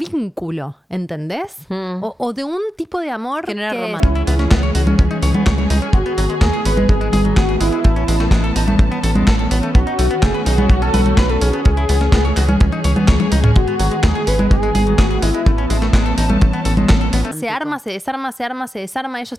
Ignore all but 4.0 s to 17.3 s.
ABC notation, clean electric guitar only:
X:1
M:4/4
L:1/16
Q:1/4=126
K:C#m
V:1 name="Clean electric guitar"
C E B, C B, c F C C D c B, c c D C | G, B, F, G, F, G C G, G, G, G F, G G G, G, | A, C G, A, G, A D A, A, B, A G, A A B, A, | B, D A, B, A, B D B, B, C B A, B B C B, |
C E B, C B, c F C C D c B, c c D C | G, B, F, G, F, G C G, G, G, G F, G G G, G, | A, C G, A, G, A D A, A, B, A G, A A B, A, |]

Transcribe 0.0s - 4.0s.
vínculo, ¿entendés? O, o de un tipo de amor Que no era